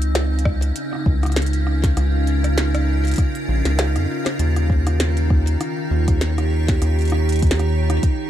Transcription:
Already playing: analog synth bass C#2, ambient pad C#3 C#4 D#4
0.02 closed hi-hat
0.15 cross-stick, snare, closed hi-hat
0.39 closed hi-hat
0.45 kick, cross-stick
0.62 closed hi-hat
0.76 closed hi-hat
0.93 cross-stick
0.95 cross-stick
0.99 cross-stick
1.02 ambient pad F4, cross-stick
1.04 analog synth bass C#2, kick, cross-stick
1.20 ambient pad A#4, cross-stick, closed hi-hat
1.25 cross-stick, closed hi-hat
1.30 cross-stick
1.32 cross-stick, closed hi-hat
1.34 cross-stick, snare, closed hi-hat
1.42 closed hi-hat
1.46 closed hi-hat
1.53 closed hi-hat
1.67 cross-stick
1.84 kick, snare, closed hi-hat
1.97 analog synth bass C#2, cross-stick, closed hi-hat
2.27 closed hi-hat
2.44 cross-stick, closed hi-hat
2.58 snare, closed hi-hat
2.75 cross-stick, closed hi-hat
3.05 closed hi-hat
3.07 closed hi-hat
3.12 closed hi-hat
3.14 closed hi-hat
3.16 kick, cross-stick, closed hi-hat
3.18 closed hi-hat
3.35 closed hi-hat
3.48 analog synth bass A#1
3.65 analog synth bass C#2, snare, closed hi-hat
3.79 snare, closed hi-hat
3.96 analog synth bass F2, cross-stick, closed hi-hat
4.26 cross-stick, snare, closed hi-hat
4.39 analog synth bass D#2, ambient pad D#3, closed hi-hat
4.56 cross-stick, closed hi-hat
4.70 kick
4.87 cross-stick, closed hi-hat
5.00 snare, closed hi-hat
5.17 closed hi-hat
5.30 kick, cross-stick
5.47 closed hi-hat
5.52 ambient pad C#5
5.61 ambient pad G4, cross-stick, closed hi-hat
5.91 analog synth bass D#2
6.08 kick, cross-stick, closed hi-hat
6.21 snare, closed hi-hat
6.38 cross-stick, closed hi-hat
6.68 kick, snare, closed hi-hat
6.82 analog synth bass D#2, cross-stick, closed hi-hat
6.99 closed hi-hat
7.01 closed hi-hat
7.05 closed hi-hat
7.08 closed hi-hat
7.10 cross-stick, closed hi-hat
7.29 closed hi-hat
7.32 closed hi-hat
7.36 closed hi-hat
7.39 kick, closed hi-hat
7.43 closed hi-hat
7.47 closed hi-hat
7.51 snare, closed hi-hat
7.55 closed hi-hat
7.59 cross-stick, closed hi-hat
7.90 cross-stick, closed hi-hat
8.03 kick, closed hi-hat

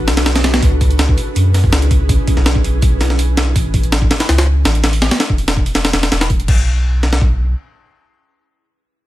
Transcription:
Already playing: ambient pad D4 F#4 A4 B4
0.08 sub bass B1, snare, open hi-hat
0.17 snare, open hi-hat
0.26 snare, open hi-hat
0.35 snare, open hi-hat
0.44 snare, open hi-hat
0.54 snare, open hi-hat
0.62 sub bass C#2, ambient pad C#4 E4 G#4, kick, open hi-hat
0.81 kick, open hi-hat
0.91 closed hi-hat
0.99 snare, open hi-hat
1.09 kick
1.18 open hi-hat
1.36 sub bass F#2, open hi-hat
1.54 snare, open hi-hat
1.64 kick
1.72 sub bass C#2, snare, open hi-hat
1.82 closed hi-hat
1.91 kick, open hi-hat
2.09 kick, open hi-hat
2.27 kick, open hi-hat
2.37 sub bass B1, snare
2.46 snare, open hi-hat
2.55 kick
2.64 open hi-hat
2.82 kick, open hi-hat
3.01 snare, open hi-hat
3.10 snare
3.19 open hi-hat
3.37 snare, open hi-hat
3.56 sub bass A1, kick, open hi-hat
3.74 kick, open hi-hat
3.83 closed hi-hat
3.92 snare, open hi-hat
4.02 kick
4.11 snare, open hi-hat
4.20 snare, open hi-hat
4.29 sub bass C#2, snare, open hi-hat
4.38 snare, open hi-hat
4.65 sub bass A1, snare, open hi-hat
4.75 closed hi-hat
4.84 snare, open hi-hat
4.93 open hi-hat
5.02 snare, open hi-hat
5.11 snare, open hi-hat
5.20 snare, open hi-hat
5.30 sub bass E1, kick
5.38 open hi-hat
5.48 snare, open hi-hat
5.57 kick
5.66 open hi-hat
5.75 snare, open hi-hat
5.85 snare, open hi-hat
5.93 sub bass E1, snare, open hi-hat
6.03 snare, open hi-hat
6.12 sub bass E1, snare, open hi-hat
6.21 snare, open hi-hat
6.30 kick, open hi-hat
6.40 closed hi-hat
6.48 sub bass B1, kick, crash
7.03 snare
7.13 snare
7.21 kick

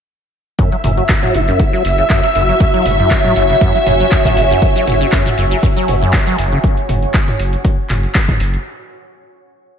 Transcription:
0.59 acid bass F#2, ambient pad F#4, string machine E5, kick, closed hi-hat
0.72 acid bass F#3, closed hi-hat
0.84 sub bass F#1, acid bass F#2, mid tom, open hi-hat
0.97 acid bass F#3, closed hi-hat
1.09 acid bass F#2, kick, clap, closed hi-hat
1.23 acid bass F#3, closed hi-hat, mid tom
1.32 sub bass F#1, acid bass F#2, ambient pad C#5, open hi-hat
1.48 acid bass F#2, closed hi-hat
1.60 acid bass A2, kick, closed hi-hat
1.73 acid bass F#3
1.85 sub bass F#1, acid bass F#1, open hi-hat
1.98 acid bass C#3, ambient pad G#5, closed hi-hat
2.10 acid bass F#2, kick, clap, closed hi-hat
2.23 acid bass F#3, closed hi-hat
2.35 sub bass F#1, acid bass F#2, open hi-hat
2.49 acid bass F#3
2.60 acid bass F#2, kick, closed hi-hat
2.74 acid bass F#3, closed hi-hat
2.86 sub bass F#1, acid bass F#2, mid tom, open hi-hat
2.99 acid bass F#2, closed hi-hat
3.11 acid bass A2, kick, clap, closed hi-hat
3.24 acid bass F#3, closed hi-hat, mid tom
3.36 sub bass F#1, acid bass F#1, open hi-hat
3.50 acid bass C#3, closed hi-hat
3.61 acid bass F#2, kick, closed hi-hat
3.75 acid bass F#3
3.86 sub bass F#1, acid bass F#2, mid tom, open hi-hat
4.00 acid bass F#3, closed hi-hat
4.12 acid bass F#2, kick, clap, closed hi-hat
4.25 acid bass F#3, kick, closed hi-hat, mid tom
4.37 sub bass F#1, acid bass F#2, open hi-hat
4.50 acid bass F#2
4.62 acid bass A2, kick, closed hi-hat
4.76 acid bass F#3, closed hi-hat
4.87 sub bass F#1, acid bass F#1, mid tom, open hi-hat
5.01 acid bass C#3, closed hi-hat
5.12 acid bass F#2, kick, clap, closed hi-hat
5.26 acid bass F#3, closed hi-hat, mid tom
5.38 sub bass F#1, acid bass F#2, open hi-hat
5.51 acid bass F#3, closed hi-hat
5.63 acid bass F#2, kick, closed hi-hat
5.76 acid bass F#3
5.88 sub bass F#1, acid bass F#2, open hi-hat
6.02 acid bass F#2, closed hi-hat
6.13 acid bass A2, kick, clap, closed hi-hat
6.27 acid bass F#3, closed hi-hat
6.39 sub bass F#1, acid bass F#1, open hi-hat
6.52 acid bass C#3
6.64 kick, closed hi-hat
6.77 closed hi-hat
6.89 sub bass F#1, mid tom, open hi-hat
7.03 closed hi-hat
7.14 kick, clap, closed hi-hat
7.28 closed hi-hat, mid tom
7.39 sub bass F#1, open hi-hat
7.53 closed hi-hat
7.65 kick, closed hi-hat
7.90 sub bass F#1, clap, mid tom, open hi-hat
8.03 closed hi-hat
8.15 kick, clap, closed hi-hat
8.28 kick, closed hi-hat, mid tom
8.40 sub bass F#1, open hi-hat
8.54 closed hi-hat

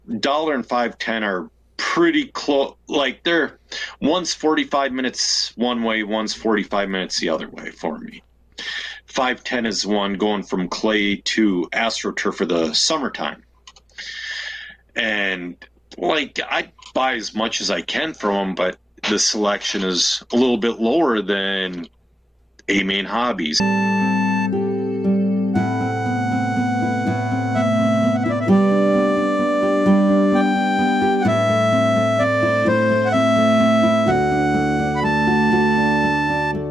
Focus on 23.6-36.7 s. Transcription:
Already playing: nylon-string guitar A2 G3 C4 G4, ambient pad G3 C4 A4, accordion A5
24.01 nylon-string guitar C4
24.53 nylon-string guitar G4
25.04 nylon-string guitar G3
25.53 nylon-string guitar A2 E4, ambient pad C3 A3 B4, accordion F#5
25.81 nylon-string guitar C4
26.06 nylon-string guitar B3
26.31 nylon-string guitar C4
26.56 nylon-string guitar B3
26.82 nylon-string guitar E4
27.07 nylon-string guitar A2 E4
27.31 nylon-string guitar C4
27.55 nylon-string guitar B3, accordion E5
27.79 nylon-string guitar C4
28.03 nylon-string guitar B3
28.15 accordion F#5
28.23 nylon-string guitar E4, accordion E5
28.30 accordion D5
28.40 accordion E5
28.48 nylon-string guitar G3 G4, ambient pad G3 D4, accordion D5
28.71 nylon-string guitar D4
28.95 nylon-string guitar B3
29.17 nylon-string guitar D4
29.39 nylon-string guitar B3
29.63 nylon-string guitar G4
29.86 nylon-string guitar G3 G4
30.09 nylon-string guitar D4
30.32 nylon-string guitar B3, accordion G5
30.55 nylon-string guitar D4
30.79 nylon-string guitar B3
31.02 nylon-string guitar G4
31.21 nylon-string guitar A2, ambient pad C5, accordion F#5
31.25 ambient pad A3 E4, nylon-string guitar E4, accordion E5
31.49 nylon-string guitar A3
31.73 nylon-string guitar C4
31.96 nylon-string guitar A3
32.19 nylon-string guitar C4, accordion D5
32.43 nylon-string guitar E4
32.66 nylon-string guitar A2 E4, accordion C5
32.90 nylon-string guitar A3
33.05 accordion F#5
33.12 nylon-string guitar C4, accordion E5
33.36 nylon-string guitar A3
33.60 nylon-string guitar C4
33.83 nylon-string guitar E4
34.07 nylon-string guitar D2 F#4, ambient pad F#4 D5, accordion F#5
34.31 nylon-string guitar D4
34.54 nylon-string guitar A3
34.79 nylon-string guitar D4
34.96 accordion B5
35.03 nylon-string guitar A3, accordion A5
35.27 nylon-string guitar F#4
35.52 nylon-string guitar D2 F#4
35.77 nylon-string guitar D4
36.04 nylon-string guitar A3
36.30 nylon-string guitar D4
36.55 nylon-string guitar A3

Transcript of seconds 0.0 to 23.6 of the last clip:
dollar and 510 are pretty close. Like they're one's 45 minutes one way, one's 45 minutes the other way for me. 510 is one going from clay to astroturf for the summertime. And like I buy as much as I can from them, but the selection is a little bit lower than AMain Hobbies.